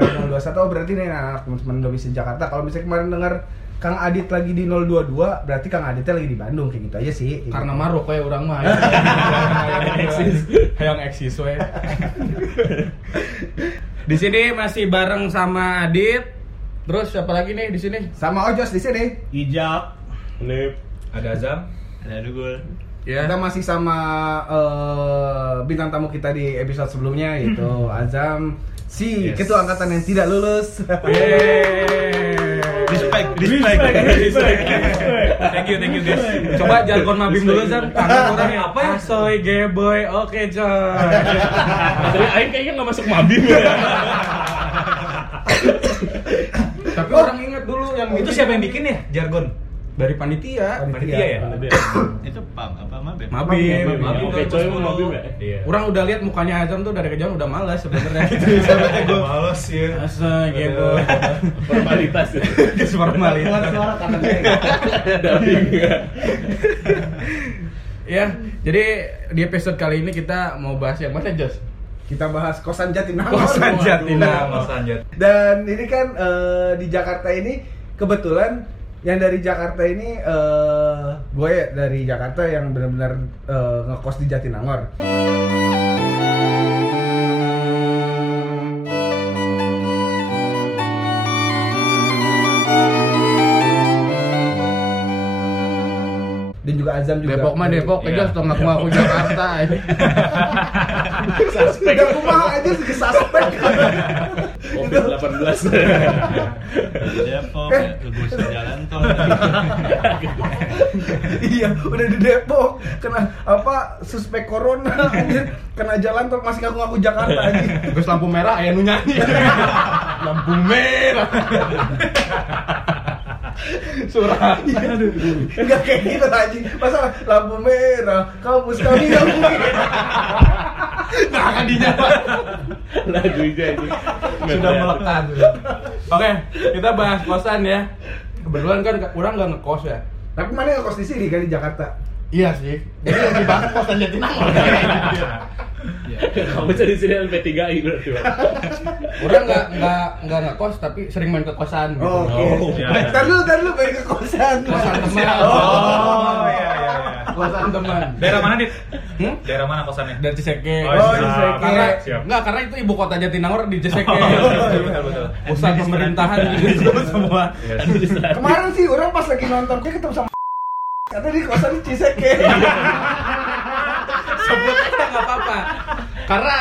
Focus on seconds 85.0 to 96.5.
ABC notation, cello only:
X:1
M:4/4
L:1/8
Q:1/4=125
K:G
V:1 name="Cello" clef=bass
G,,4 C,4 | D,6- D, z | G,,6 B,,2 | A,,4 B,,4 |
B,,4 C,2 D,2 | G,,6- G,, z |]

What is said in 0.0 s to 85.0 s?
ada 021 oh berarti nih anak teman-teman domisili Jakarta. Kalau misalnya kemarin dengar Kang Adit lagi di 022, berarti Kang Aditnya lagi di Bandung kayak gitu aja sih. Kayak Karena gitu. maruk kayak orang mah. Yang eksis. Yang eksis we. Di sini masih bareng sama Adit. Terus siapa lagi nih di sini? sama Ojos di sini. Ijak. Nip. Ada Azam, Ada Dugul. Ya. Kita masih sama eh, bintang tamu kita di episode sebelumnya yaitu Azam si Yes. ketua angkatan yang tidak lulus. Yeay. Respect, respect, Respect. Thank you, thank you guys. Coba jargon mabim dulu Zam. Kangen orangnya apa ya? Asoy, geboy, oke coy. Tapi Aing kayaknya gak masuk mabim ya. Tapi orang ingat dulu yang Itu siapa yang bikin ya jargon? Dari panitia. Panitia ya? itu pam apa Mabim. Mabim. Mabim. Oke, coy mau mabim ya? Iya. Orang udah lihat mukanya Azam tuh dari kejauhan udah malas sebenarnya. Males ya. Asoy, geboy. Formalitas. Formalitas. Suara katanya. Ya, jadi di episode kali ini kita mau bahas yang mana, Jos? Kita bahas kosan Jatinangor. Kosan Jatinangor. Lanjut. Dan ini kan eh, di Jakarta ini kebetulan yang dari Jakarta ini eh gue dari Jakarta yang benar-benar eh, ngekos di Jatinangor